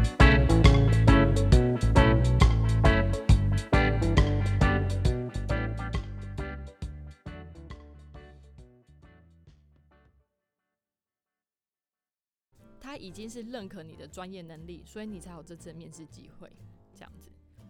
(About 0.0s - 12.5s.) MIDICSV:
0, 0, Header, 1, 7, 480
1, 0, Start_track
1, 0, Tempo, 882353
1, 1790, Time_signature, 4, 2, 24, 8
1, 6810, End_track
2, 0, Start_track
2, 0, Title_t, "Synth stab"
2, 0, Program_c, 0, 62
2, 107, Note_on_c, 0, 61, 103
2, 108, Note_on_c, 0, 64, 88
2, 112, Note_on_c, 0, 69, 85
2, 115, Note_on_c, 0, 73, 106
2, 226, Note_off_c, 0, 61, 0
2, 226, Note_off_c, 0, 64, 0
2, 228, Note_off_c, 0, 69, 0
2, 230, Note_off_c, 0, 73, 0
2, 586, Note_on_c, 0, 61, 89
2, 588, Note_on_c, 0, 64, 87
2, 589, Note_on_c, 0, 69, 72
2, 592, Note_on_c, 0, 73, 106
2, 705, Note_off_c, 0, 61, 0
2, 706, Note_off_c, 0, 64, 0
2, 706, Note_off_c, 0, 69, 0
2, 708, Note_off_c, 0, 73, 0
2, 741, Note_on_c, 0, 69, 40
2, 741, Note_on_c, 0, 73, 49
2, 777, Note_off_c, 0, 69, 0
2, 778, Note_off_c, 0, 73, 0
2, 1062, Note_on_c, 0, 61, 84
2, 1065, Note_on_c, 0, 64, 91
2, 1067, Note_on_c, 0, 69, 87
2, 1069, Note_on_c, 0, 73, 102
2, 1183, Note_off_c, 0, 61, 0
2, 1184, Note_off_c, 0, 64, 0
2, 1185, Note_off_c, 0, 69, 0
2, 1186, Note_off_c, 0, 73, 0
2, 1543, Note_on_c, 0, 61, 89
2, 1547, Note_on_c, 0, 64, 77
2, 1550, Note_on_c, 0, 69, 74
2, 1552, Note_on_c, 0, 73, 100
2, 1663, Note_off_c, 0, 61, 0
2, 1665, Note_off_c, 0, 64, 0
2, 1667, Note_off_c, 0, 69, 0
2, 1667, Note_off_c, 0, 73, 0
2, 1703, Note_on_c, 0, 69, 47
2, 1704, Note_on_c, 0, 73, 44
2, 1738, Note_off_c, 0, 69, 0
2, 1739, Note_off_c, 0, 73, 0
2, 2028, Note_on_c, 0, 62, 104
2, 2031, Note_on_c, 0, 67, 89
2, 2032, Note_on_c, 0, 71, 84
2, 2036, Note_on_c, 0, 74, 109
2, 2146, Note_off_c, 0, 62, 0
2, 2147, Note_off_c, 0, 67, 0
2, 2148, Note_off_c, 0, 71, 0
2, 2150, Note_off_c, 0, 74, 0
2, 2509, Note_on_c, 0, 62, 81
2, 2511, Note_on_c, 0, 67, 90
2, 2514, Note_on_c, 0, 71, 83
2, 2515, Note_on_c, 0, 74, 107
2, 2626, Note_off_c, 0, 62, 0
2, 2627, Note_off_c, 0, 67, 0
2, 2628, Note_off_c, 0, 71, 0
2, 2629, Note_off_c, 0, 74, 0
2, 2667, Note_on_c, 0, 71, 46
2, 2667, Note_on_c, 0, 74, 44
2, 2700, Note_off_c, 0, 71, 0
2, 2700, Note_off_c, 0, 74, 0
2, 2989, Note_on_c, 0, 62, 89
2, 2992, Note_on_c, 0, 67, 80
2, 2993, Note_on_c, 0, 71, 82
2, 2996, Note_on_c, 0, 74, 106
2, 3106, Note_off_c, 0, 62, 0
2, 3107, Note_off_c, 0, 67, 0
2, 3108, Note_off_c, 0, 71, 0
2, 3109, Note_off_c, 0, 74, 0
2, 3471, Note_on_c, 0, 62, 85
2, 3472, Note_on_c, 0, 67, 91
2, 3475, Note_on_c, 0, 71, 79
2, 3478, Note_on_c, 0, 74, 101
2, 3587, Note_off_c, 0, 62, 0
2, 3587, Note_off_c, 0, 67, 0
2, 3589, Note_off_c, 0, 71, 0
2, 3590, Note_off_c, 0, 74, 0
2, 3629, Note_on_c, 0, 74, 43
2, 3630, Note_on_c, 0, 71, 40
2, 3661, Note_off_c, 0, 74, 0
2, 3662, Note_off_c, 0, 71, 0
2, 3950, Note_on_c, 0, 62, 97
2, 3954, Note_on_c, 0, 66, 82
2, 3954, Note_on_c, 0, 69, 80
2, 3957, Note_on_c, 0, 74, 107
2, 4066, Note_off_c, 0, 62, 0
2, 4068, Note_off_c, 0, 66, 0
2, 4068, Note_off_c, 0, 69, 0
2, 4070, Note_off_c, 0, 74, 0
2, 4430, Note_on_c, 0, 62, 94
2, 4432, Note_on_c, 0, 66, 84
2, 4435, Note_on_c, 0, 69, 88
2, 4437, Note_on_c, 0, 74, 105
2, 4546, Note_off_c, 0, 62, 0
2, 4547, Note_off_c, 0, 66, 0
2, 4549, Note_off_c, 0, 69, 0
2, 4550, Note_off_c, 0, 74, 0
2, 4590, Note_on_c, 0, 69, 41
2, 4590, Note_on_c, 0, 74, 43
2, 4622, Note_off_c, 0, 69, 0
2, 4622, Note_off_c, 0, 74, 0
2, 4909, Note_on_c, 0, 62, 93
2, 4910, Note_on_c, 0, 66, 73
2, 4913, Note_on_c, 0, 69, 77
2, 4914, Note_on_c, 0, 74, 97
2, 5026, Note_off_c, 0, 62, 0
2, 5026, Note_off_c, 0, 66, 0
2, 5028, Note_off_c, 0, 69, 0
2, 5029, Note_off_c, 0, 74, 0
2, 5390, Note_on_c, 0, 62, 92
2, 5391, Note_on_c, 0, 66, 86
2, 5392, Note_on_c, 0, 69, 85
2, 5396, Note_on_c, 0, 74, 110
2, 5506, Note_off_c, 0, 62, 0
2, 5507, Note_off_c, 0, 66, 0
2, 5507, Note_off_c, 0, 69, 0
2, 5509, Note_off_c, 0, 74, 0
2, 5548, Note_on_c, 0, 74, 47
2, 5549, Note_on_c, 0, 69, 46
2, 5581, Note_off_c, 0, 69, 0
2, 5581, Note_off_c, 0, 74, 0
2, 6810, End_track
3, 0, Start_track
3, 0, Title_t, "Clean electric guitar"
3, 0, Program_c, 1, 27
3, 106, Note_on_c, 1, 57, 89
3, 107, Note_on_c, 1, 64, 87
3, 108, Note_on_c, 1, 61, 96
3, 111, Note_on_c, 1, 69, 95
3, 189, Note_off_c, 1, 57, 0
3, 189, Note_off_c, 1, 64, 0
3, 190, Note_off_c, 1, 61, 0
3, 191, Note_off_c, 1, 69, 0
3, 583, Note_on_c, 1, 57, 75
3, 584, Note_on_c, 1, 61, 74
3, 587, Note_on_c, 1, 64, 78
3, 588, Note_on_c, 1, 69, 86
3, 667, Note_off_c, 1, 57, 0
3, 668, Note_off_c, 1, 61, 0
3, 669, Note_off_c, 1, 64, 0
3, 669, Note_off_c, 1, 69, 0
3, 1065, Note_on_c, 1, 57, 76
3, 1069, Note_on_c, 1, 61, 83
3, 1069, Note_on_c, 1, 64, 83
3, 1069, Note_on_c, 1, 69, 100
3, 1148, Note_off_c, 1, 57, 0
3, 1150, Note_off_c, 1, 61, 0
3, 1150, Note_off_c, 1, 64, 0
3, 1150, Note_off_c, 1, 69, 0
3, 1545, Note_on_c, 1, 57, 88
3, 1546, Note_on_c, 1, 61, 90
3, 1547, Note_on_c, 1, 64, 95
3, 1552, Note_on_c, 1, 69, 95
3, 1628, Note_off_c, 1, 57, 0
3, 1628, Note_off_c, 1, 61, 0
3, 1629, Note_off_c, 1, 64, 0
3, 1631, Note_off_c, 1, 69, 0
3, 2026, Note_on_c, 1, 55, 91
3, 2027, Note_on_c, 1, 59, 91
3, 2028, Note_on_c, 1, 62, 102
3, 2030, Note_on_c, 1, 67, 98
3, 2108, Note_off_c, 1, 55, 0
3, 2109, Note_off_c, 1, 59, 0
3, 2109, Note_off_c, 1, 62, 0
3, 2110, Note_off_c, 1, 67, 0
3, 2506, Note_on_c, 1, 55, 76
3, 2510, Note_on_c, 1, 59, 85
3, 2510, Note_on_c, 1, 62, 84
3, 2513, Note_on_c, 1, 67, 81
3, 2588, Note_off_c, 1, 55, 0
3, 2590, Note_off_c, 1, 59, 0
3, 2590, Note_off_c, 1, 62, 0
3, 2591, Note_off_c, 1, 67, 0
3, 2990, Note_on_c, 1, 55, 84
3, 2991, Note_on_c, 1, 59, 85
3, 2994, Note_on_c, 1, 62, 82
3, 2996, Note_on_c, 1, 67, 90
3, 3070, Note_off_c, 1, 55, 0
3, 3071, Note_off_c, 1, 59, 0
3, 3072, Note_off_c, 1, 62, 0
3, 3073, Note_off_c, 1, 67, 0
3, 3150, Note_on_c, 1, 67, 62
3, 3151, Note_on_c, 1, 62, 61
3, 3155, Note_on_c, 1, 55, 51
3, 3155, Note_on_c, 1, 59, 53
3, 3192, Note_off_c, 1, 62, 0
3, 3192, Note_off_c, 1, 67, 0
3, 3194, Note_off_c, 1, 55, 0
3, 3194, Note_off_c, 1, 59, 0
3, 3475, Note_on_c, 1, 55, 90
3, 3476, Note_on_c, 1, 59, 95
3, 3477, Note_on_c, 1, 62, 89
3, 3480, Note_on_c, 1, 67, 87
3, 3552, Note_off_c, 1, 55, 0
3, 3553, Note_off_c, 1, 59, 0
3, 3553, Note_off_c, 1, 62, 0
3, 3555, Note_off_c, 1, 67, 0
3, 3948, Note_on_c, 1, 54, 87
3, 3952, Note_on_c, 1, 57, 90
3, 3954, Note_on_c, 1, 62, 87
3, 3957, Note_on_c, 1, 66, 97
3, 4029, Note_off_c, 1, 54, 0
3, 4031, Note_off_c, 1, 57, 0
3, 4032, Note_off_c, 1, 62, 0
3, 4033, Note_off_c, 1, 66, 0
3, 4427, Note_on_c, 1, 54, 77
3, 4430, Note_on_c, 1, 57, 78
3, 4434, Note_on_c, 1, 62, 71
3, 4436, Note_on_c, 1, 66, 86
3, 4509, Note_off_c, 1, 54, 0
3, 4510, Note_off_c, 1, 57, 0
3, 4512, Note_off_c, 1, 62, 0
3, 4513, Note_off_c, 1, 66, 0
3, 4915, Note_on_c, 1, 54, 74
3, 4917, Note_on_c, 1, 57, 78
3, 4919, Note_on_c, 1, 62, 82
3, 4923, Note_on_c, 1, 66, 90
3, 4993, Note_off_c, 1, 54, 0
3, 4993, Note_off_c, 1, 57, 0
3, 4994, Note_off_c, 1, 62, 0
3, 4996, Note_off_c, 1, 66, 0
3, 5390, Note_on_c, 1, 54, 79
3, 5391, Note_on_c, 1, 57, 86
3, 5393, Note_on_c, 1, 62, 80
3, 5396, Note_on_c, 1, 66, 99
3, 5470, Note_off_c, 1, 54, 0
3, 5470, Note_off_c, 1, 57, 0
3, 5471, Note_off_c, 1, 62, 0
3, 5473, Note_off_c, 1, 66, 0
3, 6810, End_track
4, 0, Start_track
4, 0, Title_t, "Clav"
4, 0, Program_c, 2, 7
4, 112, Note_on_c, 2, 49, 69
4, 235, Note_off_c, 2, 49, 0
4, 267, Note_on_c, 2, 52, 70
4, 335, Note_off_c, 2, 52, 0
4, 350, Note_on_c, 2, 49, 76
4, 474, Note_off_c, 2, 49, 0
4, 588, Note_on_c, 2, 49, 69
4, 713, Note_off_c, 2, 49, 0
4, 830, Note_on_c, 2, 47, 83
4, 954, Note_off_c, 2, 47, 0
4, 1069, Note_on_c, 2, 45, 74
4, 1193, Note_off_c, 2, 45, 0
4, 2030, Note_on_c, 2, 50, 66
4, 2153, Note_off_c, 2, 50, 0
4, 2184, Note_on_c, 2, 52, 71
4, 2253, Note_off_c, 2, 52, 0
4, 2267, Note_on_c, 2, 50, 82
4, 2392, Note_off_c, 2, 50, 0
4, 2509, Note_on_c, 2, 50, 75
4, 2633, Note_off_c, 2, 50, 0
4, 2747, Note_on_c, 2, 47, 80
4, 2872, Note_off_c, 2, 47, 0
4, 2989, Note_on_c, 2, 45, 78
4, 3113, Note_off_c, 2, 45, 0
4, 3951, Note_on_c, 2, 50, 81
4, 4074, Note_off_c, 2, 50, 0
4, 4106, Note_on_c, 2, 52, 69
4, 4174, Note_off_c, 2, 52, 0
4, 4190, Note_on_c, 2, 50, 83
4, 4313, Note_off_c, 2, 50, 0
4, 4430, Note_on_c, 2, 50, 80
4, 4553, Note_off_c, 2, 50, 0
4, 4670, Note_on_c, 2, 47, 77
4, 4793, Note_off_c, 2, 47, 0
4, 4913, Note_on_c, 2, 45, 73
4, 5035, Note_off_c, 2, 45, 0
4, 6810, End_track
5, 0, Start_track
5, 0, Title_t, "Fingered electric bass"
5, 0, Program_c, 3, 33
5, 117, Note_on_c, 3, 35, 80
5, 257, Note_off_c, 3, 35, 0
5, 271, Note_on_c, 3, 33, 88
5, 347, Note_off_c, 3, 33, 0
5, 354, Note_on_c, 3, 33, 94
5, 574, Note_off_c, 3, 33, 0
5, 591, Note_on_c, 3, 31, 88
5, 812, Note_off_c, 3, 31, 0
5, 992, Note_on_c, 3, 33, 84
5, 1068, Note_off_c, 3, 33, 0
5, 1076, Note_on_c, 3, 35, 93
5, 1295, Note_off_c, 3, 35, 0
5, 1316, Note_on_c, 3, 33, 99
5, 1535, Note_off_c, 3, 33, 0
5, 1556, Note_on_c, 3, 30, 98
5, 1696, Note_off_c, 3, 30, 0
5, 1794, Note_on_c, 3, 31, 107
5, 1935, Note_off_c, 3, 31, 0
5, 2034, Note_on_c, 3, 33, 71
5, 2175, Note_off_c, 3, 33, 0
5, 2188, Note_on_c, 3, 31, 92
5, 2266, Note_off_c, 3, 31, 0
5, 2273, Note_on_c, 3, 31, 94
5, 2493, Note_off_c, 3, 31, 0
5, 2515, Note_on_c, 3, 30, 87
5, 2734, Note_off_c, 3, 30, 0
5, 2910, Note_on_c, 3, 31, 80
5, 2986, Note_off_c, 3, 31, 0
5, 2995, Note_on_c, 3, 33, 95
5, 3214, Note_off_c, 3, 33, 0
5, 3236, Note_on_c, 3, 31, 94
5, 3455, Note_off_c, 3, 31, 0
5, 3478, Note_on_c, 3, 37, 97
5, 3617, Note_off_c, 3, 37, 0
5, 3715, Note_on_c, 3, 38, 100
5, 3855, Note_off_c, 3, 38, 0
5, 3956, Note_on_c, 3, 40, 78
5, 4096, Note_off_c, 3, 40, 0
5, 4115, Note_on_c, 3, 38, 97
5, 4189, Note_off_c, 3, 38, 0
5, 4195, Note_on_c, 3, 38, 97
5, 4414, Note_off_c, 3, 38, 0
5, 4435, Note_on_c, 3, 37, 85
5, 4654, Note_off_c, 3, 37, 0
5, 4832, Note_on_c, 3, 38, 72
5, 4907, Note_off_c, 3, 38, 0
5, 4918, Note_on_c, 3, 40, 103
5, 5136, Note_off_c, 3, 40, 0
5, 5154, Note_on_c, 3, 38, 93
5, 5374, Note_off_c, 3, 38, 0
5, 5401, Note_on_c, 3, 37, 87
5, 5538, Note_off_c, 3, 37, 0
5, 6810, End_track
6, 0, Start_track
6, 0, Title_t, "Muted clean electric guitar strokes"
6, 500, Note_on_c, 9, 29, 55
6, 554, Note_off_c, 9, 29, 0
6, 2422, Note_on_c, 9, 29, 52
6, 2477, Note_off_c, 9, 29, 0
6, 3389, Note_on_c, 9, 29, 49
6, 3444, Note_off_c, 9, 29, 0
6, 4342, Note_on_c, 9, 29, 47
6, 4397, Note_off_c, 9, 29, 0
6, 5308, Note_on_c, 9, 29, 47
6, 5363, Note_off_c, 9, 29, 0
6, 6810, End_track
7, 0, Start_track
7, 0, Title_t, "Drums"
7, 24, Note_on_c, 9, 42, 52
7, 78, Note_off_c, 9, 42, 0
7, 108, Note_on_c, 9, 42, 77
7, 111, Note_on_c, 9, 36, 89
7, 163, Note_off_c, 9, 42, 0
7, 166, Note_off_c, 9, 36, 0
7, 269, Note_on_c, 9, 42, 55
7, 324, Note_off_c, 9, 42, 0
7, 350, Note_on_c, 9, 36, 101
7, 350, Note_on_c, 9, 42, 74
7, 356, Note_on_c, 9, 37, 123
7, 404, Note_off_c, 9, 36, 0
7, 404, Note_off_c, 9, 42, 0
7, 411, Note_off_c, 9, 37, 0
7, 503, Note_on_c, 9, 42, 48
7, 558, Note_off_c, 9, 42, 0
7, 585, Note_on_c, 9, 42, 84
7, 589, Note_on_c, 9, 36, 83
7, 640, Note_off_c, 9, 42, 0
7, 643, Note_off_c, 9, 36, 0
7, 742, Note_on_c, 9, 42, 63
7, 796, Note_off_c, 9, 42, 0
7, 828, Note_on_c, 9, 36, 101
7, 828, Note_on_c, 9, 42, 92
7, 882, Note_off_c, 9, 42, 0
7, 883, Note_off_c, 9, 36, 0
7, 985, Note_on_c, 9, 42, 50
7, 1039, Note_off_c, 9, 42, 0
7, 1065, Note_on_c, 9, 42, 67
7, 1072, Note_on_c, 9, 36, 82
7, 1120, Note_off_c, 9, 42, 0
7, 1126, Note_off_c, 9, 36, 0
7, 1221, Note_on_c, 9, 42, 50
7, 1276, Note_off_c, 9, 42, 0
7, 1306, Note_on_c, 9, 42, 82
7, 1313, Note_on_c, 9, 36, 112
7, 1315, Note_on_c, 9, 37, 93
7, 1361, Note_off_c, 9, 42, 0
7, 1367, Note_off_c, 9, 36, 0
7, 1370, Note_off_c, 9, 37, 0
7, 1462, Note_on_c, 9, 42, 46
7, 1517, Note_off_c, 9, 42, 0
7, 1550, Note_on_c, 9, 42, 63
7, 1552, Note_on_c, 9, 36, 94
7, 1605, Note_off_c, 9, 42, 0
7, 1607, Note_off_c, 9, 36, 0
7, 1705, Note_on_c, 9, 42, 50
7, 1759, Note_off_c, 9, 42, 0
7, 1791, Note_on_c, 9, 36, 104
7, 1791, Note_on_c, 9, 42, 94
7, 1845, Note_off_c, 9, 36, 0
7, 1845, Note_off_c, 9, 42, 0
7, 1945, Note_on_c, 9, 42, 55
7, 2000, Note_off_c, 9, 42, 0
7, 2032, Note_on_c, 9, 36, 90
7, 2032, Note_on_c, 9, 42, 72
7, 2087, Note_off_c, 9, 36, 0
7, 2087, Note_off_c, 9, 42, 0
7, 2188, Note_on_c, 9, 42, 55
7, 2243, Note_off_c, 9, 42, 0
7, 2267, Note_on_c, 9, 42, 68
7, 2270, Note_on_c, 9, 36, 110
7, 2274, Note_on_c, 9, 37, 120
7, 2322, Note_off_c, 9, 42, 0
7, 2324, Note_off_c, 9, 36, 0
7, 2328, Note_off_c, 9, 37, 0
7, 2425, Note_on_c, 9, 42, 44
7, 2480, Note_off_c, 9, 42, 0
7, 2509, Note_on_c, 9, 42, 76
7, 2510, Note_on_c, 9, 36, 84
7, 2563, Note_off_c, 9, 42, 0
7, 2565, Note_off_c, 9, 36, 0
7, 2664, Note_on_c, 9, 42, 56
7, 2718, Note_off_c, 9, 42, 0
7, 2746, Note_on_c, 9, 42, 88
7, 2749, Note_on_c, 9, 36, 110
7, 2800, Note_off_c, 9, 42, 0
7, 2803, Note_off_c, 9, 36, 0
7, 2906, Note_on_c, 9, 42, 53
7, 2960, Note_off_c, 9, 42, 0
7, 2985, Note_on_c, 9, 42, 62
7, 2992, Note_on_c, 9, 36, 74
7, 3039, Note_off_c, 9, 42, 0
7, 3047, Note_off_c, 9, 36, 0
7, 3142, Note_on_c, 9, 42, 53
7, 3196, Note_off_c, 9, 42, 0
7, 3226, Note_on_c, 9, 42, 77
7, 3233, Note_on_c, 9, 36, 115
7, 3236, Note_on_c, 9, 37, 95
7, 3281, Note_off_c, 9, 42, 0
7, 3287, Note_off_c, 9, 36, 0
7, 3290, Note_off_c, 9, 37, 0
7, 3381, Note_on_c, 9, 42, 43
7, 3436, Note_off_c, 9, 42, 0
7, 3469, Note_on_c, 9, 42, 64
7, 3472, Note_on_c, 9, 36, 76
7, 3523, Note_off_c, 9, 42, 0
7, 3526, Note_off_c, 9, 36, 0
7, 3627, Note_on_c, 9, 42, 51
7, 3681, Note_off_c, 9, 42, 0
7, 3710, Note_on_c, 9, 42, 107
7, 3711, Note_on_c, 9, 36, 114
7, 3765, Note_off_c, 9, 42, 0
7, 3766, Note_off_c, 9, 36, 0
7, 3867, Note_on_c, 9, 42, 53
7, 3921, Note_off_c, 9, 42, 0
7, 3952, Note_on_c, 9, 36, 82
7, 3952, Note_on_c, 9, 42, 72
7, 4006, Note_off_c, 9, 36, 0
7, 4007, Note_off_c, 9, 42, 0
7, 4108, Note_on_c, 9, 42, 51
7, 4163, Note_off_c, 9, 42, 0
7, 4189, Note_on_c, 9, 42, 69
7, 4190, Note_on_c, 9, 36, 110
7, 4195, Note_on_c, 9, 37, 106
7, 4243, Note_off_c, 9, 42, 0
7, 4245, Note_off_c, 9, 36, 0
7, 4250, Note_off_c, 9, 37, 0
7, 4347, Note_on_c, 9, 42, 44
7, 4401, Note_off_c, 9, 42, 0
7, 4429, Note_on_c, 9, 46, 74
7, 4430, Note_on_c, 9, 36, 95
7, 4483, Note_off_c, 9, 46, 0
7, 4485, Note_off_c, 9, 36, 0
7, 4586, Note_on_c, 9, 42, 61
7, 4641, Note_off_c, 9, 42, 0
7, 4669, Note_on_c, 9, 36, 108
7, 4669, Note_on_c, 9, 42, 98
7, 4723, Note_off_c, 9, 36, 0
7, 4724, Note_off_c, 9, 42, 0
7, 4824, Note_on_c, 9, 42, 58
7, 4879, Note_off_c, 9, 42, 0
7, 4907, Note_on_c, 9, 42, 66
7, 4912, Note_on_c, 9, 36, 76
7, 4961, Note_off_c, 9, 42, 0
7, 4967, Note_off_c, 9, 36, 0
7, 5062, Note_on_c, 9, 42, 49
7, 5116, Note_off_c, 9, 42, 0
7, 5152, Note_on_c, 9, 36, 108
7, 5153, Note_on_c, 9, 38, 52
7, 5207, Note_off_c, 9, 36, 0
7, 5207, Note_off_c, 9, 38, 0
7, 5310, Note_on_c, 9, 45, 72
7, 5364, Note_off_c, 9, 45, 0
7, 5468, Note_on_c, 9, 43, 99
7, 5523, Note_off_c, 9, 43, 0
7, 6810, End_track
0, 0, End_of_file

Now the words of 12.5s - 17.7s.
他已经是认可你的专业能力，所以你才有这次面试机会，这样子。